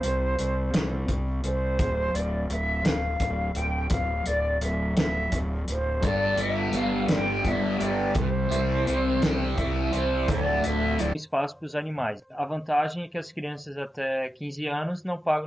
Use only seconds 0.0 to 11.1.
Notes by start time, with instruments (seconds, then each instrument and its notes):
Already playing: flute C5
0.03 fingered electric bass C2, closed hi-hat
0.39 fingered electric bass C2, closed hi-hat
0.74 fingered electric bass C2, snare, closed hi-hat
1.08 fingered electric bass C2, kick, closed hi-hat
1.44 fingered electric bass C2, flute C5, closed hi-hat
1.79 fingered electric bass D1, kick, closed hi-hat
2.13 fingered electric bass D1, flute D5, closed hi-hat
2.49 fingered electric bass D1, flute E5, closed hi-hat
2.85 fingered electric bass D1, flute F5, snare, closed hi-hat
3.20 fingered electric bass D1, kick, closed hi-hat
3.55 fingered electric bass D1, flute G5, closed hi-hat
3.90 fingered electric bass D1, flute F5, kick, closed hi-hat
4.26 fingered electric bass D1, flute D5, closed hi-hat
4.61 fingered electric bass D1, flute E5, closed hi-hat
4.97 fingered electric bass D1, flute E5, snare, closed hi-hat
5.32 fingered electric bass D1, kick, closed hi-hat
5.67 fingered electric bass D1, flute C5, closed hi-hat
6.00 fingered electric bass G1, distorted electric guitar G2, transistor combo organ G3 B3 D4 A4, kick, closed hi-hat
6.05 flute D5
6.38 fingered electric bass G1, distorted electric guitar B3, flute E5, closed hi-hat
6.73 fingered electric bass G1, distorted electric guitar G3, closed hi-hat
6.78 flute F5
7.08 fingered electric bass G1, distorted electric guitar D4, snare, closed hi-hat
7.13 flute G5
7.44 fingered electric bass G1, distorted electric guitar B3, flute E5, kick, closed hi-hat
7.80 fingered electric bass G1, distorted electric guitar G4, flute D5, closed hi-hat
8.15 fingered electric bass C2, distorted electric guitar C3, transistor combo organ E3 C4 G4, kick, closed hi-hat
8.19 flute C5
8.51 fingered electric bass C2, distorted electric guitar E4, closed hi-hat
8.87 fingered electric bass C2, distorted electric guitar C4, closed hi-hat
9.22 fingered electric bass C2, distorted electric guitar G4, snare, closed hi-hat
9.57 fingered electric bass C2, distorted electric guitar E4, kick, closed hi-hat
9.93 fingered electric bass C2, distorted electric guitar C5, flute C5, closed hi-hat
10.28 fingered electric bass D1, distorted electric guitar D2, transistor combo organ F3 D4 E4 A4, flute D5, kick, closed hi-hat
10.64 fingered electric bass D1, distorted electric guitar D3, flute E5, closed hi-hat
10.99 fingered electric bass D1, distorted electric guitar A2, flute D5, closed hi-hat